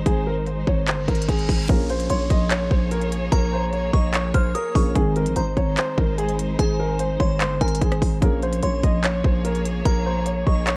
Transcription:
Already playing: D#3 G#3 C4 D#4 G#4 C5
0.06 G#1 G#4, kick, closed hi-hat
0.27 A#4
0.46 C5, closed hi-hat
0.67 G#1 C#5, kick
0.87 G1 C5, clap, closed hi-hat, reverse cymbal
1.08 G#1 A#4, kick, closed hi-hat
1.15 closed hi-hat
1.22 closed hi-hat
1.28 G#1 G#4, kick, closed hi-hat
1.39 closed hi-hat
1.49 G#1, kick, open hi-hat
1.68 A#1 F3 A#3 C#4 G#4 A#4 C#5, kick, closed hi-hat, downlifter
1.90 C5, closed hi-hat
2.00 closed hi-hat
2.10 A#1 C#5 C6, closed hi-hat
2.30 A#1 D#5, kick, closed hi-hat
2.51 C#5, clap, closed hi-hat
2.71 A#1 C5, kick
2.91 A#4, closed hi-hat
3.02 closed hi-hat
3.12 closed hi-hat
3.32 A#1 A#4 A#5, kick, closed hi-hat
3.53 C5
3.73 C#5, closed hi-hat
3.93 A#1 D#5 C#6, kick
4.14 C#5, clap, closed hi-hat
4.34 A#1 C5 F6, kick, closed hi-hat
4.55 A#4 D#6, closed hi-hat
4.75 A#1 F3 A#3 C#4 G#4 C#6, kick, open hi-hat
4.94 G#1 D#3 G#3 C4 D#4 G#4 C5, kick, closed hi-hat
5.16 A#4, closed hi-hat
5.26 A#1, closed hi-hat
5.36 G#1 C5 A#5, closed hi-hat
5.57 G#1 C#5, kick, closed hi-hat
5.77 C5, clap, closed hi-hat
5.98 G#1 A#4, kick
6.18 G#4, closed hi-hat
6.28 closed hi-hat
6.39 closed hi-hat
6.59 G#1 G#4 G#5, kick, closed hi-hat
6.80 A#4
6.99 C5, closed hi-hat
7.20 G#1 C#5 C6, kick
7.41 G1 C5, clap, closed hi-hat
7.61 G#1 A#4 G#5, kick, closed hi-hat
7.68 closed hi-hat
7.75 closed hi-hat
7.81 G#1 G#4, kick, closed hi-hat
7.92 cross-stick, closed hi-hat
8.02 G#1, kick, open hi-hat
8.21 A#1 F3 A#3 C#4 G#4 A#4 C#5, kick, closed hi-hat
8.43 C5, closed hi-hat
8.53 closed hi-hat
8.63 A#1 C#5 C6, closed hi-hat
8.83 A#1 D#5, kick, closed hi-hat
9.04 C#5, clap, closed hi-hat
9.24 A#1 C5, kick
9.45 A#4, closed hi-hat
9.55 closed hi-hat
9.65 closed hi-hat
9.85 A#1 A#4 A#5, kick, closed hi-hat
10.06 C5
10.26 C#5, closed hi-hat
10.47 A#1 D#5 C#6, kick
10.67 C#5, clap, closed hi-hat

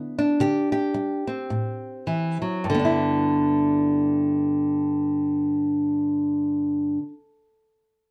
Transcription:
Already playing: D3 B3 D4 E4
0.19 D4
0.40 D3 G4
0.72 G4
0.94 G3
1.27 C4
1.50 A2
2.07 E3
2.42 F#3
2.64 G2
2.70 D3
2.75 B3
2.79 D4
2.85 E4

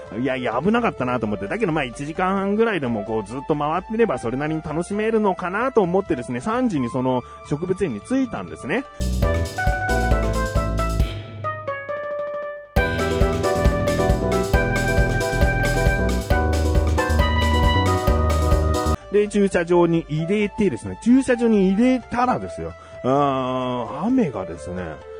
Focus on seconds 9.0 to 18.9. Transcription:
Already playing: B1
9.01 closed hi-hat
9.13 closed hi-hat
9.22 E2 E4 G4 B4 D5, kick, closed hi-hat, cowbell
9.34 cross-stick
9.45 closed hi-hat
9.56 F#5, closed hi-hat
9.64 F#5, kick, closed hi-hat, cowbell
9.72 F#5
9.81 F#5
9.88 A#1 E4 G4 B4 F#5, closed hi-hat
9.96 F#5
10.00 F#5, closed hi-hat
10.11 A1 E4 A4 C5 E5, kick, closed hi-hat, cowbell
10.23 E4 A4 C5, cross-stick
10.33 A1 C5, closed hi-hat
10.45 closed hi-hat
10.55 A1 E5, kick, closed hi-hat, cowbell
10.67 A1
10.78 E5, closed hi-hat
10.89 closed hi-hat
11.00 kick, crash
11.44 D#5
11.68 C#5
11.89 D5
11.97 D5
12.04 D5
12.11 D5
12.19 D5
12.27 D5
12.34 D5
12.42 D5
12.76 E1 E4 G4 B4 G5, kick, crash, cowbell
12.98 G4 E5, cross-stick, closed hi-hat, cowbell
13.10 E4 G4 B4, closed hi-hat
13.21 E1 G4 E5, kick, closed hi-hat, cowbell
13.33 cross-stick
13.43 E4 F#4 G4 B4 D5, closed hi-hat
13.51 D5
13.55 E1 D5, closed hi-hat
13.65 D5, kick, closed hi-hat, cowbell
13.72 D5
13.80 D5
13.87 E1 D5, cross-stick, closed hi-hat, cowbell
13.98 E4 F#4 G4 B4 D5, closed hi-hat
14.09 kick, closed hi-hat, cowbell
14.21 B1 E4 G4 B4
14.32 G4 E5, cross-stick, closed hi-hat
14.43 closed hi-hat
14.53 E1 E4 G4 B4 G5, kick, closed hi-hat, cowbell
14.62 G5
14.71 G5
14.76 G5, cross-stick, closed hi-hat, cowbell
14.84 E4 G4 G5, closed hi-hat
14.88 B4
14.92 G5
14.97 E1 G5, kick, closed hi-hat, cowbell
15.07 G5, cross-stick
15.14 G5
15.20 E4 G4 B4 G5, closed hi-hat
15.30 E1 G5, closed hi-hat
15.37 G5
15.41 G5, kick, closed hi-hat, cowbell
15.53 G5
15.60 G5, cowbell
15.65 E1 G5, cross-stick, closed hi-hat
15.74 E4 G4 B4 G5, closed hi-hat
15.81 G5
15.86 G5, kick, closed hi-hat, cowbell
15.98 B1 E4 G4 B4
16.09 cross-stick, closed hi-hat
16.21 closed hi-hat
16.30 D#2 D#4 F#4 B4 F#5, kick, closed hi-hat, cowbell
16.53 cross-stick, closed hi-hat, cowbell
16.64 D#4 F#4 B4, closed hi-hat
16.75 D#2, kick, closed hi-hat, cowbell
16.87 cross-stick
16.97 D#4 F#4 B4 C5 A5, closed hi-hat
17.09 D#2, closed hi-hat
17.19 D#5 B5, kick, closed hi-hat, cowbell
17.29 B5
17.36 B5
17.41 D#2 B5, cross-stick, closed hi-hat, cowbell
17.52 D#4 F#4 B4 B5, closed hi-hat
17.59 B5, cowbell
17.64 B5, kick, closed hi-hat
17.74 F#2 D#4 F#4 B4 B5
17.86 F#4 D#5, cross-stick, closed hi-hat
17.95 D#5, closed hi-hat
18.03 D#5
18.07 D#2 D#4 F#4 B4 D#5, kick, closed hi-hat, cowbell
18.17 D#5
18.24 D#5
18.30 D#5, cross-stick, closed hi-hat, cowbell
18.39 D#4 F#4 B4 D#5, closed hi-hat
18.46 D#5
18.51 D#2 D#5, kick, closed hi-hat, cowbell
18.62 D#5
18.69 D#5
18.74 D#4 F#4 B4 D#5, closed hi-hat
18.84 D#2 D#5, closed hi-hat
18.91 D#5

